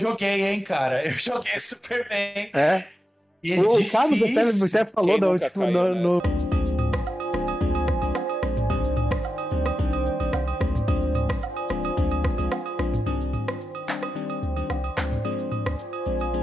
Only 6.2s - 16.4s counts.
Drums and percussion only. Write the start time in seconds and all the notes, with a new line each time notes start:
6.24 kick, cross-stick, shaker
6.39 shaker
6.52 kick, high agogo, shaker
6.66 shaker
6.78 mid tom, high agogo, shaker
6.93 kick, cross-stick, shaker
7.06 low woodblock, shaker
7.20 high agogo, shaker
7.32 cross-stick, shaker
7.47 high agogo, shaker
7.61 kick, shaker
7.74 high agogo, shaker
7.88 kick, cross-stick, shaker
8.02 high agogo, shaker
8.15 cross-stick, low woodblock, shaker
8.29 high agogo, shaker
8.43 cross-stick, shaker
8.57 mid tom, shaker
8.70 kick, high agogo, shaker
8.84 shaker
8.97 mid tom, high agogo, shaker
9.11 kick, cross-stick, shaker
9.24 low woodblock, shaker
9.38 high agogo, shaker
9.51 shaker
9.65 cross-stick, high agogo, shaker
9.79 kick, shaker
9.93 high agogo, shaker
10.06 shaker
10.20 high agogo, shaker
10.33 cross-stick, low woodblock, shaker
10.48 high agogo, shaker
10.61 kick, cross-stick, shaker
10.75 mid tom, shaker
10.88 kick, high agogo, shaker
11.02 shaker
11.15 mid tom, high agogo, shaker
11.29 kick, cross-stick, shaker
11.43 low woodblock, shaker
11.57 high agogo, shaker
11.69 cross-stick, shaker
11.83 high agogo, shaker
11.97 kick, shaker
12.11 high agogo, shaker
12.24 kick, cross-stick, shaker
12.38 high agogo, shaker
12.52 cross-stick, low woodblock, shaker
12.66 high agogo, shaker
12.79 cross-stick, shaker
12.94 mid tom, shaker
13.06 high agogo, shaker
13.21 shaker
13.33 mid tom, high agogo, shaker
13.48 cross-stick, shaker
13.61 shaker
13.75 high agogo, shaker
13.87 clap, shaker
14.02 cross-stick, high agogo, shaker
14.16 shaker
14.29 high agogo, shaker
14.43 shaker
14.56 high agogo, shaker
14.70 cross-stick, low woodblock, shaker
14.84 high agogo, shaker
14.97 cross-stick, clap, open hi-hat, shaker
15.12 mid tom, shaker
15.25 high agogo, shaker
15.39 shaker
15.51 mid tom, high agogo, shaker
15.66 cross-stick, shaker
15.79 shaker
15.93 high agogo, shaker
16.05 shaker
16.20 high agogo, shaker
16.34 shaker